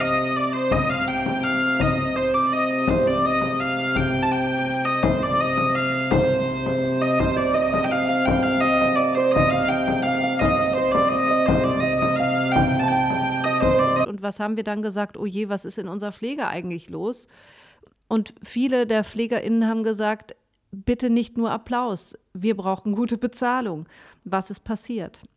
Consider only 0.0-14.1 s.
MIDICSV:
0, 0, Header, 1, 5, 480
1, 0, Start_track
1, 0, Tempo, 359066
1, 949, Time_signature, 3, 2, 24, 8
1, 18786, End_track
2, 0, Start_track
2, 0, Title_t, "Harp"
2, 0, Program_c, 0, 46
2, 9377, Note_on_c, 0, 75, 56
2, 9624, Note_on_c, 0, 72, 64
2, 9844, Note_on_c, 0, 74, 54
2, 9924, Note_off_c, 0, 75, 0
2, 10090, Note_on_c, 0, 75, 63
2, 10170, Note_off_c, 0, 74, 0
2, 10321, Note_off_c, 0, 75, 0
2, 10326, Note_on_c, 0, 75, 61
2, 10586, Note_on_c, 0, 77, 67
2, 10807, Note_off_c, 0, 77, 0
2, 10812, Note_on_c, 0, 77, 64
2, 11070, Note_on_c, 0, 79, 70
2, 11292, Note_off_c, 0, 77, 0
2, 11297, Note_on_c, 0, 77, 63
2, 11544, Note_off_c, 0, 75, 0
2, 11549, Note_on_c, 0, 75, 62
2, 11774, Note_off_c, 0, 75, 0
2, 11780, Note_on_c, 0, 75, 65
2, 12023, Note_on_c, 0, 74, 62
2, 12103, Note_off_c, 0, 75, 0
2, 12255, Note_off_c, 0, 72, 0
2, 12260, Note_on_c, 0, 72, 61
2, 12522, Note_on_c, 0, 75, 70
2, 12602, Note_off_c, 0, 74, 0
2, 12743, Note_off_c, 0, 77, 0
2, 12749, Note_on_c, 0, 77, 66
2, 12968, Note_off_c, 0, 79, 0
2, 12973, Note_on_c, 0, 79, 71
2, 13453, Note_off_c, 0, 77, 0
2, 13459, Note_on_c, 0, 77, 75
2, 13676, Note_off_c, 0, 77, 0
2, 13681, Note_on_c, 0, 77, 64
2, 13943, Note_off_c, 0, 75, 0
2, 13948, Note_on_c, 0, 75, 69
2, 14400, Note_off_c, 0, 72, 0
2, 14406, Note_on_c, 0, 72, 65
2, 14641, Note_on_c, 0, 74, 68
2, 14722, Note_off_c, 0, 75, 0
2, 14870, Note_on_c, 0, 75, 69
2, 14950, Note_off_c, 0, 74, 0
2, 15049, Note_off_c, 0, 79, 0
2, 15106, Note_off_c, 0, 75, 0
2, 15111, Note_on_c, 0, 75, 66
2, 15336, Note_off_c, 0, 72, 0
2, 15341, Note_on_c, 0, 72, 66
2, 15804, Note_off_c, 0, 75, 0
2, 15809, Note_on_c, 0, 75, 71
2, 15906, Note_off_c, 0, 77, 0
2, 16066, Note_off_c, 0, 75, 0
2, 16071, Note_on_c, 0, 75, 65
2, 16306, Note_on_c, 0, 77, 73
2, 16789, Note_on_c, 0, 79, 73
2, 17156, Note_on_c, 0, 81, 71
2, 17261, Note_off_c, 0, 79, 0
2, 17266, Note_on_c, 0, 79, 69
2, 17979, Note_off_c, 0, 75, 0
2, 17984, Note_on_c, 0, 75, 69
2, 17987, Note_off_c, 0, 72, 0
2, 18214, Note_on_c, 0, 72, 70
2, 18366, Note_off_c, 0, 72, 0
2, 18371, Note_on_c, 0, 72, 64
2, 18531, Note_off_c, 0, 77, 0
2, 18539, Note_off_c, 0, 72, 0
2, 18544, Note_on_c, 0, 72, 66
2, 18711, Note_off_c, 0, 75, 0
2, 18717, Note_on_c, 0, 75, 71
2, 18786, Note_off_c, 0, 72, 0
2, 18786, Note_off_c, 0, 75, 0
2, 18786, Note_off_c, 0, 79, 0
2, 18786, Note_off_c, 0, 81, 0
2, 18786, End_track
3, 0, Start_track
3, 0, Title_t, "Hurdy-gurdy"
3, 0, Program_c, 1, 110
3, 7, Note_on_c, 1, 75, 79
3, 485, Note_off_c, 1, 75, 0
3, 485, Note_on_c, 1, 74, 78
3, 705, Note_on_c, 1, 72, 68
3, 717, Note_off_c, 1, 74, 0
3, 962, Note_off_c, 1, 72, 0
3, 962, Note_on_c, 1, 75, 74
3, 1198, Note_off_c, 1, 75, 0
3, 1198, Note_on_c, 1, 77, 75
3, 1440, Note_off_c, 1, 77, 0
3, 1440, Note_on_c, 1, 79, 84
3, 1919, Note_off_c, 1, 79, 0
3, 1919, Note_on_c, 1, 77, 82
3, 2414, Note_off_c, 1, 77, 0
3, 2414, Note_on_c, 1, 75, 78
3, 2889, Note_off_c, 1, 75, 0
3, 2889, Note_on_c, 1, 72, 74
3, 3124, Note_off_c, 1, 72, 0
3, 3124, Note_on_c, 1, 74, 64
3, 3378, Note_off_c, 1, 74, 0
3, 3378, Note_on_c, 1, 75, 80
3, 3624, Note_off_c, 1, 75, 0
3, 3624, Note_on_c, 1, 75, 71
3, 3861, Note_off_c, 1, 75, 0
3, 3861, Note_on_c, 1, 72, 76
3, 4106, Note_off_c, 1, 72, 0
3, 4106, Note_on_c, 1, 74, 79
3, 4347, Note_off_c, 1, 74, 0
3, 4347, Note_on_c, 1, 75, 81
3, 4817, Note_off_c, 1, 75, 0
3, 4817, Note_on_c, 1, 77, 84
3, 5303, Note_off_c, 1, 77, 0
3, 5303, Note_on_c, 1, 79, 78
3, 5648, Note_on_c, 1, 81, 86
3, 5654, Note_off_c, 1, 79, 0
3, 5771, Note_off_c, 1, 81, 0
3, 5771, Note_on_c, 1, 79, 95
3, 6484, Note_off_c, 1, 79, 0
3, 6484, Note_on_c, 1, 75, 83
3, 6719, Note_on_c, 1, 72, 77
3, 6726, Note_off_c, 1, 75, 0
3, 6989, Note_off_c, 1, 72, 0
3, 6989, Note_on_c, 1, 74, 84
3, 7228, Note_off_c, 1, 74, 0
3, 7228, Note_on_c, 1, 75, 83
3, 7683, Note_off_c, 1, 75, 0
3, 7683, Note_on_c, 1, 77, 82
3, 8169, Note_off_c, 1, 77, 0
3, 8169, Note_on_c, 1, 72, 68
3, 9376, Note_off_c, 1, 72, 0
3, 9376, Note_on_c, 1, 75, 67
3, 9616, Note_off_c, 1, 75, 0
3, 9616, Note_on_c, 1, 72, 70
3, 9845, Note_off_c, 1, 72, 0
3, 9845, Note_on_c, 1, 74, 78
3, 10079, Note_on_c, 1, 75, 75
3, 10088, Note_off_c, 1, 74, 0
3, 10485, Note_off_c, 1, 75, 0
3, 10485, Note_on_c, 1, 79, 59
3, 10575, Note_off_c, 1, 79, 0
3, 10575, Note_on_c, 1, 77, 73
3, 11033, Note_on_c, 1, 79, 78
3, 11052, Note_off_c, 1, 77, 0
3, 11263, Note_on_c, 1, 77, 76
3, 11264, Note_off_c, 1, 79, 0
3, 11504, Note_off_c, 1, 77, 0
3, 11504, Note_on_c, 1, 75, 83
3, 11971, Note_off_c, 1, 75, 0
3, 11971, Note_on_c, 1, 74, 80
3, 12225, Note_off_c, 1, 74, 0
3, 12225, Note_on_c, 1, 72, 73
3, 12452, Note_on_c, 1, 75, 81
3, 12476, Note_off_c, 1, 72, 0
3, 12699, Note_on_c, 1, 77, 82
3, 12709, Note_off_c, 1, 75, 0
3, 12945, Note_on_c, 1, 79, 92
3, 12953, Note_off_c, 1, 77, 0
3, 13401, Note_on_c, 1, 77, 86
3, 13435, Note_off_c, 1, 79, 0
3, 13888, Note_on_c, 1, 75, 78
3, 13902, Note_off_c, 1, 77, 0
3, 14348, Note_on_c, 1, 72, 76
3, 14385, Note_off_c, 1, 75, 0
3, 14590, Note_on_c, 1, 74, 74
3, 14615, Note_off_c, 1, 72, 0
3, 14818, Note_on_c, 1, 75, 79
3, 14856, Note_off_c, 1, 74, 0
3, 15072, Note_off_c, 1, 75, 0
3, 15072, Note_on_c, 1, 75, 76
3, 15316, Note_off_c, 1, 75, 0
3, 15316, Note_on_c, 1, 72, 67
3, 15558, Note_off_c, 1, 72, 0
3, 15558, Note_on_c, 1, 74, 81
3, 15774, Note_off_c, 1, 74, 0
3, 15774, Note_on_c, 1, 75, 88
3, 16006, Note_off_c, 1, 75, 0
3, 16006, Note_on_c, 1, 75, 70
3, 16255, Note_on_c, 1, 77, 90
3, 16261, Note_off_c, 1, 75, 0
3, 16734, Note_off_c, 1, 77, 0
3, 16734, Note_on_c, 1, 79, 88
3, 17101, Note_on_c, 1, 81, 83
3, 17122, Note_off_c, 1, 79, 0
3, 17217, Note_on_c, 1, 79, 94
3, 17236, Note_off_c, 1, 81, 0
3, 17962, Note_off_c, 1, 79, 0
3, 17962, Note_on_c, 1, 75, 83
3, 18186, Note_on_c, 1, 72, 85
3, 18213, Note_off_c, 1, 75, 0
3, 18435, Note_off_c, 1, 72, 0
3, 18435, Note_on_c, 1, 74, 91
3, 18662, Note_on_c, 1, 75, 87
3, 18688, Note_off_c, 1, 74, 0
3, 18786, Note_off_c, 1, 75, 0
3, 18786, End_track
4, 0, Start_track
4, 0, Title_t, "Harmonium"
4, 0, Program_c, 2, 20
4, 0, Note_on_c, 2, 48, 64
4, 3816, Note_off_c, 2, 48, 0
4, 3836, Note_on_c, 2, 48, 68
4, 9602, Note_off_c, 2, 48, 0
4, 9622, Note_on_c, 2, 48, 68
4, 15373, Note_off_c, 2, 48, 0
4, 15393, Note_on_c, 2, 48, 67
4, 18786, Note_off_c, 2, 48, 0
4, 18786, End_track
5, 0, Start_track
5, 0, Title_t, "Frame drum"
5, 471, Note_on_c, 9, 64, 25
5, 605, Note_off_c, 9, 64, 0
5, 952, Note_on_c, 9, 64, 70
5, 1086, Note_off_c, 9, 64, 0
5, 1439, Note_on_c, 9, 64, 22
5, 1572, Note_off_c, 9, 64, 0
5, 1687, Note_on_c, 9, 64, 56
5, 1820, Note_off_c, 9, 64, 0
5, 1938, Note_on_c, 9, 64, 23
5, 2072, Note_off_c, 9, 64, 0
5, 2402, Note_on_c, 9, 64, 68
5, 2536, Note_off_c, 9, 64, 0
5, 2871, Note_on_c, 9, 64, 24
5, 3005, Note_off_c, 9, 64, 0
5, 3843, Note_on_c, 9, 64, 71
5, 3977, Note_off_c, 9, 64, 0
5, 4328, Note_on_c, 9, 64, 22
5, 4461, Note_off_c, 9, 64, 0
5, 4565, Note_on_c, 9, 64, 54
5, 4699, Note_off_c, 9, 64, 0
5, 4814, Note_on_c, 9, 64, 23
5, 4948, Note_off_c, 9, 64, 0
5, 5286, Note_on_c, 9, 64, 63
5, 5419, Note_off_c, 9, 64, 0
5, 5780, Note_on_c, 9, 64, 24
5, 5914, Note_off_c, 9, 64, 0
5, 6239, Note_on_c, 9, 64, 25
5, 6373, Note_off_c, 9, 64, 0
5, 6725, Note_on_c, 9, 64, 80
5, 6858, Note_off_c, 9, 64, 0
5, 7208, Note_on_c, 9, 64, 27
5, 7342, Note_off_c, 9, 64, 0
5, 7453, Note_on_c, 9, 64, 56
5, 7587, Note_off_c, 9, 64, 0
5, 7690, Note_on_c, 9, 64, 25
5, 7824, Note_off_c, 9, 64, 0
5, 8171, Note_on_c, 9, 64, 77
5, 8304, Note_off_c, 9, 64, 0
5, 8662, Note_on_c, 9, 64, 24
5, 8796, Note_off_c, 9, 64, 0
5, 8906, Note_on_c, 9, 64, 59
5, 9039, Note_off_c, 9, 64, 0
5, 9140, Note_on_c, 9, 64, 25
5, 9274, Note_off_c, 9, 64, 0
5, 9622, Note_on_c, 9, 64, 72
5, 9756, Note_off_c, 9, 64, 0
5, 10106, Note_on_c, 9, 64, 26
5, 10240, Note_off_c, 9, 64, 0
5, 10342, Note_on_c, 9, 64, 60
5, 10476, Note_off_c, 9, 64, 0
5, 10583, Note_on_c, 9, 64, 26
5, 10717, Note_off_c, 9, 64, 0
5, 11060, Note_on_c, 9, 64, 74
5, 11193, Note_off_c, 9, 64, 0
5, 11534, Note_on_c, 9, 64, 22
5, 11668, Note_off_c, 9, 64, 0
5, 11781, Note_on_c, 9, 64, 53
5, 11914, Note_off_c, 9, 64, 0
5, 12037, Note_on_c, 9, 64, 23
5, 12170, Note_off_c, 9, 64, 0
5, 12510, Note_on_c, 9, 64, 69
5, 12644, Note_off_c, 9, 64, 0
5, 12976, Note_on_c, 9, 64, 23
5, 13109, Note_off_c, 9, 64, 0
5, 13206, Note_on_c, 9, 64, 59
5, 13339, Note_off_c, 9, 64, 0
5, 13449, Note_on_c, 9, 64, 24
5, 13582, Note_off_c, 9, 64, 0
5, 13919, Note_on_c, 9, 64, 74
5, 14052, Note_off_c, 9, 64, 0
5, 14397, Note_on_c, 9, 64, 24
5, 14530, Note_off_c, 9, 64, 0
5, 14634, Note_on_c, 9, 64, 68
5, 14768, Note_off_c, 9, 64, 0
5, 14885, Note_on_c, 9, 64, 28
5, 15019, Note_off_c, 9, 64, 0
5, 15118, Note_on_c, 9, 64, 25
5, 15252, Note_off_c, 9, 64, 0
5, 15348, Note_on_c, 9, 64, 81
5, 15481, Note_off_c, 9, 64, 0
5, 15839, Note_on_c, 9, 64, 25
5, 15972, Note_off_c, 9, 64, 0
5, 16072, Note_on_c, 9, 64, 63
5, 16206, Note_off_c, 9, 64, 0
5, 16321, Note_on_c, 9, 64, 25
5, 16455, Note_off_c, 9, 64, 0
5, 16786, Note_on_c, 9, 64, 72
5, 16919, Note_off_c, 9, 64, 0
5, 17275, Note_on_c, 9, 64, 23
5, 17408, Note_off_c, 9, 64, 0
5, 17518, Note_on_c, 9, 64, 59
5, 17652, Note_off_c, 9, 64, 0
5, 17752, Note_on_c, 9, 64, 23
5, 17886, Note_off_c, 9, 64, 0
5, 18211, Note_on_c, 9, 64, 66
5, 18344, Note_off_c, 9, 64, 0
5, 18700, Note_on_c, 9, 64, 24
5, 18786, Note_off_c, 9, 64, 0
5, 18786, End_track
0, 0, End_of_file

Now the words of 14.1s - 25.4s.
Und was haben wir dann gesagt? Oh je, was ist in unserer Pflege eigentlich los? Und viele der PflegerInnen haben gesagt, bitte nicht nur Applaus, wir brauchen gute Bezahlung. Was ist passiert?